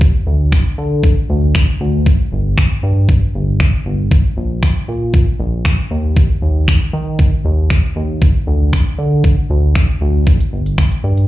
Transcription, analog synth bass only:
0, 0, Header, 1, 2, 480
1, 0, Start_track
1, 0, Tempo, 512821
1, 11, Time_signature, 4, 2, 24, 8
1, 10555, End_track
2, 0, Start_track
2, 0, Title_t, "Analog synth bass"
2, 0, Program_c, 0, 38
2, 0, Note_on_c, 0, 39, 99
2, 120, Note_off_c, 0, 39, 0
2, 250, Note_on_c, 0, 38, 88
2, 600, Note_off_c, 0, 38, 0
2, 731, Note_on_c, 0, 50, 88
2, 1080, Note_off_c, 0, 50, 0
2, 1211, Note_on_c, 0, 38, 95
2, 1560, Note_off_c, 0, 38, 0
2, 1690, Note_on_c, 0, 38, 101
2, 2040, Note_off_c, 0, 38, 0
2, 2171, Note_on_c, 0, 31, 87
2, 2520, Note_off_c, 0, 31, 0
2, 2650, Note_on_c, 0, 43, 91
2, 2999, Note_off_c, 0, 43, 0
2, 3130, Note_on_c, 0, 31, 100
2, 3480, Note_off_c, 0, 31, 0
2, 3611, Note_on_c, 0, 31, 97
2, 3960, Note_off_c, 0, 31, 0
2, 4090, Note_on_c, 0, 34, 91
2, 4440, Note_off_c, 0, 34, 0
2, 4570, Note_on_c, 0, 46, 86
2, 4920, Note_off_c, 0, 46, 0
2, 5050, Note_on_c, 0, 34, 100
2, 5400, Note_off_c, 0, 34, 0
2, 5531, Note_on_c, 0, 39, 104
2, 5880, Note_off_c, 0, 39, 0
2, 6011, Note_on_c, 0, 39, 86
2, 6360, Note_off_c, 0, 39, 0
2, 6490, Note_on_c, 0, 51, 88
2, 6840, Note_off_c, 0, 51, 0
2, 6970, Note_on_c, 0, 39, 98
2, 7320, Note_off_c, 0, 39, 0
2, 7451, Note_on_c, 0, 39, 100
2, 7800, Note_off_c, 0, 39, 0
2, 7930, Note_on_c, 0, 38, 88
2, 8280, Note_off_c, 0, 38, 0
2, 8410, Note_on_c, 0, 50, 88
2, 8760, Note_off_c, 0, 50, 0
2, 8891, Note_on_c, 0, 38, 100
2, 9241, Note_off_c, 0, 38, 0
2, 9370, Note_on_c, 0, 38, 98
2, 9720, Note_off_c, 0, 38, 0
2, 9851, Note_on_c, 0, 31, 89
2, 10200, Note_off_c, 0, 31, 0
2, 10332, Note_on_c, 0, 43, 86
2, 10555, Note_off_c, 0, 43, 0
2, 10555, End_track
0, 0, End_of_file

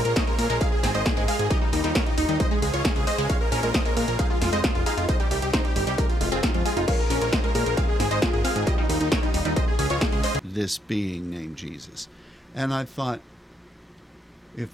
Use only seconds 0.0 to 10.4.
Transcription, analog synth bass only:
0, 0, Header, 1, 2, 480
1, 0, Start_track
1, 0, Tempo, 447761
1, 1613, Time_signature, 4, 2, 24, 8
1, 11141, End_track
2, 0, Start_track
2, 0, Title_t, "Analog synth bass"
2, 0, Program_c, 0, 38
2, 55, Note_on_c, 0, 34, 81
2, 155, Note_off_c, 0, 34, 0
2, 413, Note_on_c, 0, 46, 98
2, 514, Note_off_c, 0, 46, 0
2, 534, Note_on_c, 0, 34, 85
2, 634, Note_off_c, 0, 34, 0
2, 894, Note_on_c, 0, 32, 91
2, 995, Note_off_c, 0, 32, 0
2, 1014, Note_on_c, 0, 32, 86
2, 1115, Note_off_c, 0, 32, 0
2, 1256, Note_on_c, 0, 32, 83
2, 1355, Note_off_c, 0, 32, 0
2, 1494, Note_on_c, 0, 32, 84
2, 1595, Note_off_c, 0, 32, 0
2, 1854, Note_on_c, 0, 39, 92
2, 1954, Note_off_c, 0, 39, 0
2, 1974, Note_on_c, 0, 39, 82
2, 2075, Note_off_c, 0, 39, 0
2, 2333, Note_on_c, 0, 27, 101
2, 2434, Note_off_c, 0, 27, 0
2, 2453, Note_on_c, 0, 39, 82
2, 2554, Note_off_c, 0, 39, 0
2, 2813, Note_on_c, 0, 37, 98
2, 2914, Note_off_c, 0, 37, 0
2, 2934, Note_on_c, 0, 37, 82
2, 3034, Note_off_c, 0, 37, 0
2, 3173, Note_on_c, 0, 37, 78
2, 3274, Note_off_c, 0, 37, 0
2, 3414, Note_on_c, 0, 37, 83
2, 3515, Note_off_c, 0, 37, 0
2, 3773, Note_on_c, 0, 34, 91
2, 3874, Note_off_c, 0, 34, 0
2, 3892, Note_on_c, 0, 34, 85
2, 3994, Note_off_c, 0, 34, 0
2, 4252, Note_on_c, 0, 46, 99
2, 4354, Note_off_c, 0, 46, 0
2, 4373, Note_on_c, 0, 34, 83
2, 4474, Note_off_c, 0, 34, 0
2, 4732, Note_on_c, 0, 29, 96
2, 4834, Note_off_c, 0, 29, 0
2, 4853, Note_on_c, 0, 29, 85
2, 4954, Note_off_c, 0, 29, 0
2, 5093, Note_on_c, 0, 29, 78
2, 5194, Note_off_c, 0, 29, 0
2, 5333, Note_on_c, 0, 29, 83
2, 5434, Note_off_c, 0, 29, 0
2, 5694, Note_on_c, 0, 36, 92
2, 5795, Note_off_c, 0, 36, 0
2, 5815, Note_on_c, 0, 36, 85
2, 5915, Note_off_c, 0, 36, 0
2, 6175, Note_on_c, 0, 31, 102
2, 6275, Note_off_c, 0, 31, 0
2, 6294, Note_on_c, 0, 36, 83
2, 6395, Note_off_c, 0, 36, 0
2, 6654, Note_on_c, 0, 29, 94
2, 6755, Note_off_c, 0, 29, 0
2, 6776, Note_on_c, 0, 29, 84
2, 6875, Note_off_c, 0, 29, 0
2, 7015, Note_on_c, 0, 41, 83
2, 7115, Note_off_c, 0, 41, 0
2, 7255, Note_on_c, 0, 29, 82
2, 7355, Note_off_c, 0, 29, 0
2, 7615, Note_on_c, 0, 34, 96
2, 7715, Note_off_c, 0, 34, 0
2, 7734, Note_on_c, 0, 34, 85
2, 7835, Note_off_c, 0, 34, 0
2, 8095, Note_on_c, 0, 46, 100
2, 8195, Note_off_c, 0, 46, 0
2, 8216, Note_on_c, 0, 34, 87
2, 8316, Note_off_c, 0, 34, 0
2, 8576, Note_on_c, 0, 32, 96
2, 8675, Note_off_c, 0, 32, 0
2, 8696, Note_on_c, 0, 32, 80
2, 8796, Note_off_c, 0, 32, 0
2, 8936, Note_on_c, 0, 32, 81
2, 9035, Note_off_c, 0, 32, 0
2, 9176, Note_on_c, 0, 32, 81
2, 9275, Note_off_c, 0, 32, 0
2, 9534, Note_on_c, 0, 39, 91
2, 9635, Note_off_c, 0, 39, 0
2, 9655, Note_on_c, 0, 39, 85
2, 9755, Note_off_c, 0, 39, 0
2, 10014, Note_on_c, 0, 27, 95
2, 10114, Note_off_c, 0, 27, 0
2, 10135, Note_on_c, 0, 39, 86
2, 10235, Note_off_c, 0, 39, 0
2, 10494, Note_on_c, 0, 37, 100
2, 10595, Note_off_c, 0, 37, 0
2, 10615, Note_on_c, 0, 37, 84
2, 10715, Note_off_c, 0, 37, 0
2, 10853, Note_on_c, 0, 37, 76
2, 10954, Note_off_c, 0, 37, 0
2, 11095, Note_on_c, 0, 37, 85
2, 11141, Note_off_c, 0, 37, 0
2, 11141, End_track
0, 0, End_of_file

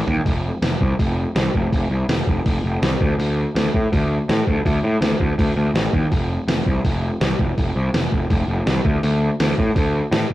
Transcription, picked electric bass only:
0, 0, Header, 1, 2, 480
1, 0, Start_track
1, 0, Tempo, 365408
1, 342, Time_signature, 4, 2, 24, 8
1, 13585, End_track
2, 0, Start_track
2, 0, Title_t, "Picked electric bass"
2, 0, Program_c, 0, 34
2, 96, Note_on_c, 0, 39, 89
2, 263, Note_off_c, 0, 39, 0
2, 335, Note_on_c, 0, 29, 81
2, 668, Note_off_c, 0, 29, 0
2, 818, Note_on_c, 0, 29, 91
2, 985, Note_off_c, 0, 29, 0
2, 1060, Note_on_c, 0, 36, 79
2, 1226, Note_off_c, 0, 36, 0
2, 1303, Note_on_c, 0, 29, 84
2, 1633, Note_off_c, 0, 29, 0
2, 1782, Note_on_c, 0, 36, 92
2, 1948, Note_off_c, 0, 36, 0
2, 2025, Note_on_c, 0, 29, 101
2, 2190, Note_off_c, 0, 29, 0
2, 2265, Note_on_c, 0, 29, 86
2, 2430, Note_off_c, 0, 29, 0
2, 2495, Note_on_c, 0, 36, 77
2, 2664, Note_off_c, 0, 36, 0
2, 2741, Note_on_c, 0, 29, 89
2, 2908, Note_off_c, 0, 29, 0
2, 2983, Note_on_c, 0, 29, 75
2, 3149, Note_off_c, 0, 29, 0
2, 3228, Note_on_c, 0, 29, 77
2, 3393, Note_off_c, 0, 29, 0
2, 3467, Note_on_c, 0, 29, 91
2, 3632, Note_off_c, 0, 29, 0
2, 3706, Note_on_c, 0, 36, 93
2, 3872, Note_off_c, 0, 36, 0
2, 3951, Note_on_c, 0, 38, 106
2, 4115, Note_off_c, 0, 38, 0
2, 4186, Note_on_c, 0, 38, 86
2, 4517, Note_off_c, 0, 38, 0
2, 4669, Note_on_c, 0, 38, 91
2, 4834, Note_off_c, 0, 38, 0
2, 4916, Note_on_c, 0, 45, 73
2, 5078, Note_off_c, 0, 45, 0
2, 5152, Note_on_c, 0, 38, 87
2, 5481, Note_off_c, 0, 38, 0
2, 5637, Note_on_c, 0, 45, 97
2, 5799, Note_off_c, 0, 45, 0
2, 5874, Note_on_c, 0, 38, 88
2, 6037, Note_off_c, 0, 38, 0
2, 6112, Note_on_c, 0, 38, 82
2, 6276, Note_off_c, 0, 38, 0
2, 6350, Note_on_c, 0, 45, 85
2, 6515, Note_off_c, 0, 45, 0
2, 6582, Note_on_c, 0, 38, 93
2, 6749, Note_off_c, 0, 38, 0
2, 6829, Note_on_c, 0, 38, 81
2, 6994, Note_off_c, 0, 38, 0
2, 7068, Note_on_c, 0, 38, 84
2, 7234, Note_off_c, 0, 38, 0
2, 7306, Note_on_c, 0, 38, 85
2, 7472, Note_off_c, 0, 38, 0
2, 7541, Note_on_c, 0, 33, 95
2, 7709, Note_off_c, 0, 33, 0
2, 7793, Note_on_c, 0, 39, 99
2, 7956, Note_off_c, 0, 39, 0
2, 8037, Note_on_c, 0, 29, 87
2, 8364, Note_off_c, 0, 29, 0
2, 8508, Note_on_c, 0, 29, 84
2, 8673, Note_off_c, 0, 29, 0
2, 8752, Note_on_c, 0, 36, 75
2, 8916, Note_off_c, 0, 36, 0
2, 8990, Note_on_c, 0, 29, 86
2, 9319, Note_off_c, 0, 29, 0
2, 9475, Note_on_c, 0, 36, 85
2, 9637, Note_off_c, 0, 36, 0
2, 9710, Note_on_c, 0, 29, 96
2, 9875, Note_off_c, 0, 29, 0
2, 9953, Note_on_c, 0, 29, 88
2, 10116, Note_off_c, 0, 29, 0
2, 10193, Note_on_c, 0, 36, 90
2, 10356, Note_off_c, 0, 36, 0
2, 10430, Note_on_c, 0, 29, 92
2, 10594, Note_off_c, 0, 29, 0
2, 10669, Note_on_c, 0, 29, 81
2, 10833, Note_off_c, 0, 29, 0
2, 10902, Note_on_c, 0, 29, 87
2, 11069, Note_off_c, 0, 29, 0
2, 11140, Note_on_c, 0, 29, 88
2, 11307, Note_off_c, 0, 29, 0
2, 11377, Note_on_c, 0, 36, 90
2, 11545, Note_off_c, 0, 36, 0
2, 11623, Note_on_c, 0, 38, 102
2, 11789, Note_off_c, 0, 38, 0
2, 11863, Note_on_c, 0, 38, 94
2, 12193, Note_off_c, 0, 38, 0
2, 12349, Note_on_c, 0, 38, 93
2, 12512, Note_off_c, 0, 38, 0
2, 12584, Note_on_c, 0, 45, 73
2, 12749, Note_off_c, 0, 45, 0
2, 12816, Note_on_c, 0, 38, 81
2, 13148, Note_off_c, 0, 38, 0
2, 13287, Note_on_c, 0, 45, 103
2, 13457, Note_off_c, 0, 45, 0
2, 13535, Note_on_c, 0, 38, 91
2, 13585, Note_off_c, 0, 38, 0
2, 13585, End_track
0, 0, End_of_file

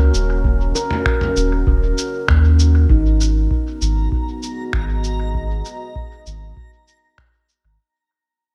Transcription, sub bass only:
0, 0, Header, 1, 2, 480
1, 0, Start_track
1, 0, Key_signature, 5, "minor"
1, 0, Tempo, 612245
1, 348, Time_signature, 4, 2, 24, 8
1, 6695, End_track
2, 0, Start_track
2, 0, Title_t, "Sub bass"
2, 0, Program_c, 0, 38
2, 0, Note_on_c, 0, 37, 98
2, 87, Note_off_c, 0, 37, 0
2, 111, Note_on_c, 0, 27, 91
2, 567, Note_off_c, 0, 27, 0
2, 1070, Note_on_c, 0, 27, 81
2, 1280, Note_off_c, 0, 27, 0
2, 1308, Note_on_c, 0, 27, 86
2, 1519, Note_off_c, 0, 27, 0
2, 1790, Note_on_c, 0, 39, 91
2, 2246, Note_off_c, 0, 39, 0
2, 2272, Note_on_c, 0, 32, 99
2, 2727, Note_off_c, 0, 32, 0
2, 2990, Note_on_c, 0, 32, 80
2, 3200, Note_off_c, 0, 32, 0
2, 3711, Note_on_c, 0, 32, 98
2, 4407, Note_off_c, 0, 32, 0
2, 4911, Note_on_c, 0, 32, 76
2, 5121, Note_off_c, 0, 32, 0
2, 5992, Note_on_c, 0, 32, 84
2, 6095, Note_off_c, 0, 32, 0
2, 6695, End_track
0, 0, End_of_file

